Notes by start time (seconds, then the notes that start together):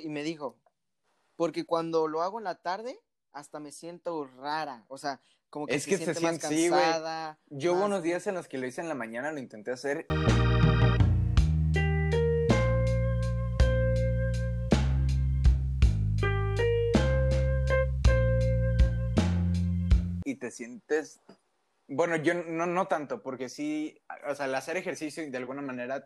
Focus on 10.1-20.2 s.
Already playing: D#2 D#3 A#3 D#4 G4 A#4 D#5
10.27 A#1, snare
10.63 high tom
10.82 mid tom
11.00 mid tom
11.37 D#2, kick, closed hi-hat
11.74 G4, closed hi-hat
12.12 A#4, closed hi-hat
12.49 A#1 C5, snare, closed hi-hat
12.87 closed hi-hat
13.23 closed hi-hat
13.60 A#1 C5, kick, closed hi-hat
13.96 closed hi-hat
14.34 closed hi-hat
14.71 C2, snare, closed hi-hat
15.09 closed hi-hat
15.44 kick, closed hi-hat
15.82 G#1, kick, closed hi-hat
16.18 closed hi-hat
16.23 G4
16.57 A#4, closed hi-hat
16.94 C2 C5, snare, closed hi-hat
17.31 snare, closed hi-hat
17.67 C5, closed hi-hat
18.05 A#1 C5, kick, closed hi-hat
18.41 closed hi-hat
18.79 kick, closed hi-hat
19.16 F2, snare, closed hi-hat
19.54 closed hi-hat
19.91 kick, closed hi-hat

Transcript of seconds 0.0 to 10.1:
Y me dijo, porque cuando lo hago en la tarde, hasta me siento rara, o sea, como que Es se que se siente más sí, cansada. Yo hubo unos días en los que lo hice en la mañana, lo intenté hacer